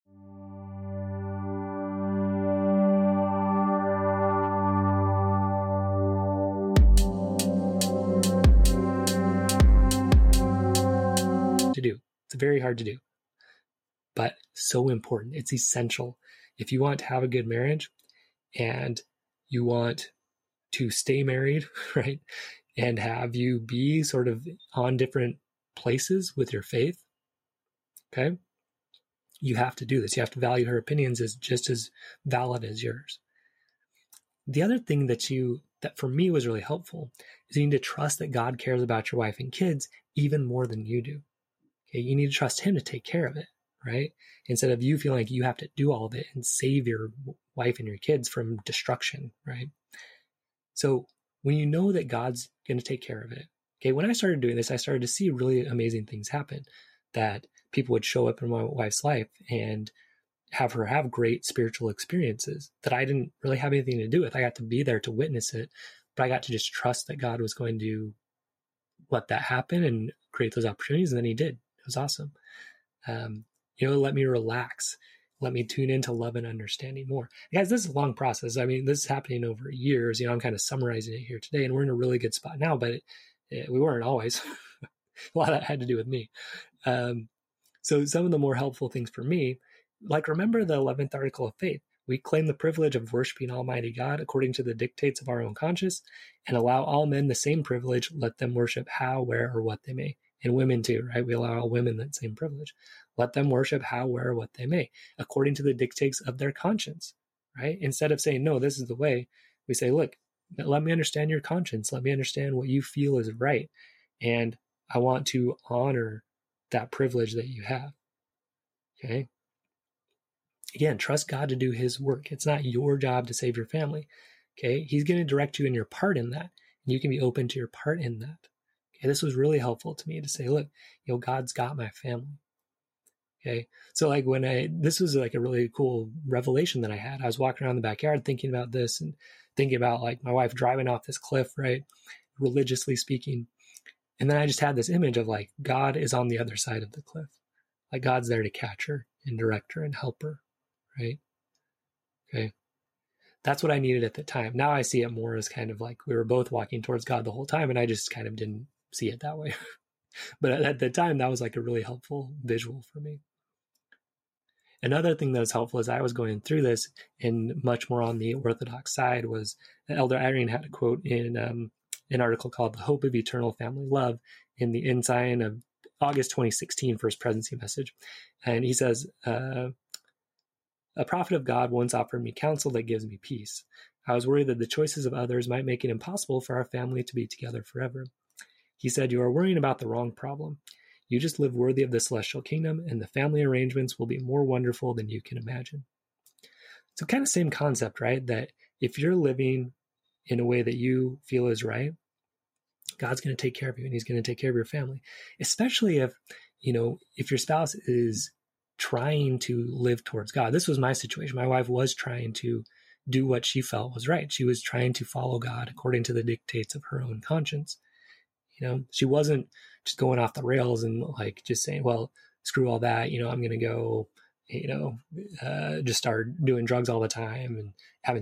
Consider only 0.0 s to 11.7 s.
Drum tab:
HH |----------------|----------------|----------------|----------------|
BD |----------------|----------------|----------------|----------------|

HH |--x---x---x---x-|--x---x---x---x-|--x---x---x---x-|
BD |o---------------|o----------o----|o---------------|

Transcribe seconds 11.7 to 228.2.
to do. It's very hard to do but so important. It's essential. If you want to have a good marriage and you want to stay married, right? And have you be sort of on different places with your faith. Okay. You have to do this. You have to value her opinions as just as valid as yours. The other thing that you that for me was really helpful is you need to trust that God cares about your wife and kids even more than you do. Okay, you need to trust him to take care of it, right? Instead of you feeling like you have to do all of it and save your wife and your kids from destruction, right? So when you know that God's going to take care of it, okay, when I started doing this, I started to see really amazing things happen that people would show up in my wife's life and have her have great spiritual experiences that I didn't really have anything to do with. I got to be there to witness it, but I got to just trust that God was going to let that happen and create those opportunities. And then he did. It was awesome. Um, you know, let me relax let me tune into love and understanding more. Guys, this is a long process. I mean, this is happening over years. You know, I'm kind of summarizing it here today, and we're in a really good spot now, but it, it, we weren't always. a lot of that had to do with me. Um, so, some of the more helpful things for me, like remember the 11th article of faith. We claim the privilege of worshiping Almighty God according to the dictates of our own conscience and allow all men the same privilege, let them worship how, where, or what they may and women too, right? We allow all women that same privilege. Let them worship how, where, what they may, according to the dictates of their conscience, right? Instead of saying, no, this is the way, we say, look, let me understand your conscience. Let me understand what you feel is right. And I want to honor that privilege that you have. Okay. Again, trust God to do his work. It's not your job to save your family. Okay. He's going to direct you in your part in that. And you can be open to your part in that. Okay, this was really helpful to me to say, look, you know, God's got my family. Okay. So like when I, this was like a really cool revelation that I had. I was walking around the backyard thinking about this and thinking about like my wife driving off this cliff, right? Religiously speaking. And then I just had this image of like God is on the other side of the cliff. Like God's there to catch her and direct her and help her. Right. Okay. That's what I needed at the time. Now I see it more as kind of like we were both walking towards God the whole time and I just kind of didn't see it that way. but at the time, that was like a really helpful visual for me. Another thing that was helpful as I was going through this, and much more on the Orthodox side, was Elder Eyring had a quote in um, an article called "The Hope of Eternal Family Love" in the Ensign of August 2016 for his presidency message, and he says, uh, "A prophet of God once offered me counsel that gives me peace. I was worried that the choices of others might make it impossible for our family to be together forever. He said, You are worrying about the wrong problem. You just live worthy of the celestial kingdom, and the family arrangements will be more wonderful than you can imagine. So, kind of same concept, right? That if you're living in a way that you feel is right, God's going to take care of you and he's going to take care of your family. Especially if, you know, if your spouse is trying to live towards God. This was my situation. My wife was trying to do what she felt was right. She was trying to follow God according to the dictates of her own conscience. You know, she wasn't just going off the rails and like just saying, well, screw all that. You know, I'm going to go, you know, uh, just start doing drugs all the time and having